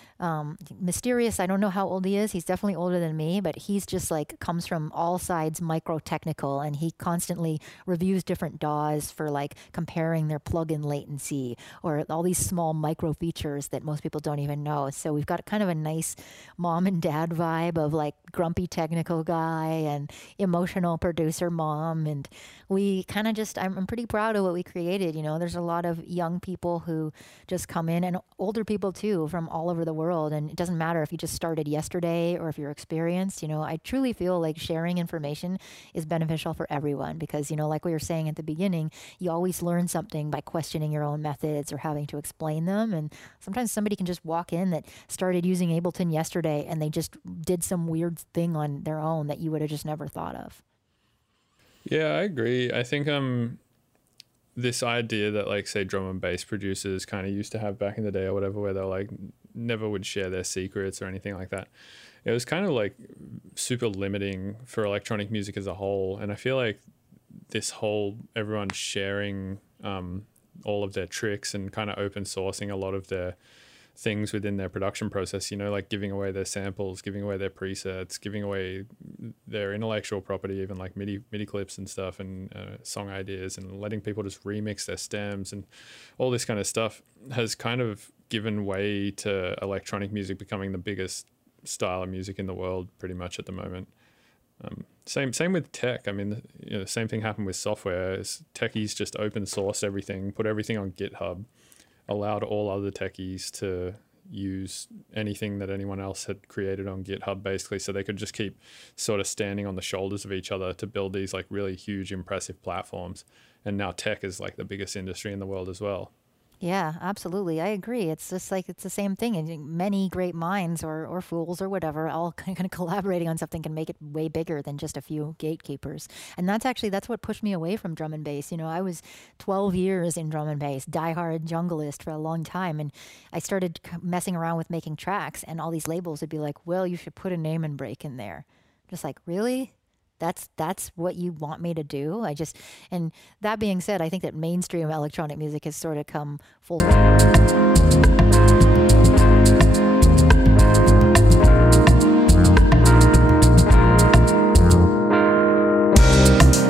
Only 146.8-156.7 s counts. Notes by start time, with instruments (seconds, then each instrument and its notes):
Already playing: tine electric piano G#3 D#4 F4 C5, analog synth pad G#3 C4 F4
146.87 fretless electric bass G#1, tine electric piano G#3 D#4, kick
146.91 tine electric piano F4 C5, shaker
147.20 shaker
147.34 fretless electric bass G#1, high conga, low woodblock, shaker
147.48 shaker
147.75 fretless electric bass D#2, kick, high conga, shaker
147.91 low conga, shaker
148.04 kick, cross-stick, shaker
148.19 fretless electric bass G#1, high conga, low woodblock
148.31 tine electric piano G#3 D#4 F4 C5, shaker
148.48 shaker
148.60 fretless electric bass G#1, high conga, shaker
148.75 low conga
148.89 fretless electric bass G#1, shaker
149.04 high conga, shaker
149.14 fretless electric bass G#1, tine electric piano G#3 D#4, kick
149.18 tine electric piano F4 C5, shaker
149.46 shaker
149.60 fretless electric bass G#1, high conga, low woodblock, shaker
149.74 shaker
150.02 fretless electric bass D#2, kick, shaker
150.17 low conga, shaker
150.30 kick, cross-stick, shaker
150.46 fretless electric bass G#1, high conga
150.56 tine electric piano G#3 D#4 F4 C5, kick, shaker
150.75 shaker
150.86 fretless electric bass G#1, high conga, shaker
151.01 low conga
151.15 fretless electric bass G#1, kick, low woodblock, shaker
151.30 high conga, shaker
151.40 fretless electric bass A#1, tine electric piano G#3 D#4, analog synth pad A#3 D#4, kick
151.45 tine electric piano F4 A#4, shaker
151.73 shaker
151.87 fretless electric bass A#1, high conga, low woodblock, shaker
152.01 shaker
152.28 fretless electric bass F2, kick, high conga, shaker
152.44 low conga, shaker
152.57 kick, cross-stick, shaker
152.72 fretless electric bass A#1, high conga, low woodblock
152.83 tine electric piano G#3 D#4 F4 A#4, shaker
153.01 shaker
153.13 fretless electric bass A#1, high conga, shaker
153.29 low conga
153.42 fretless electric bass A#1, shaker
153.57 high conga, shaker
153.66 fretless electric bass A#1, tine electric piano G#3 D#4, kick
153.71 tine electric piano F4 A#4, shaker
153.99 shaker
154.14 fretless electric bass A#1, high conga, low woodblock, shaker
154.27 shaker
154.55 fretless electric bass F2, kick, high conga, shaker
154.70 low conga, shaker
155.10 tine electric piano G#3 D#4 F4 A#4
155.92 analog synth pad C3 A#3 D#4, tine electric piano G3 C4, kick, high bongo
155.96 fretless electric bass C2, tine electric piano D#4 A#4, open hi-hat, crash, shaker
156.13 shaker
156.26 shaker
156.40 fretless electric bass C2, open hi-hat, high conga, low woodblock, shaker
156.53 open hi-hat, shaker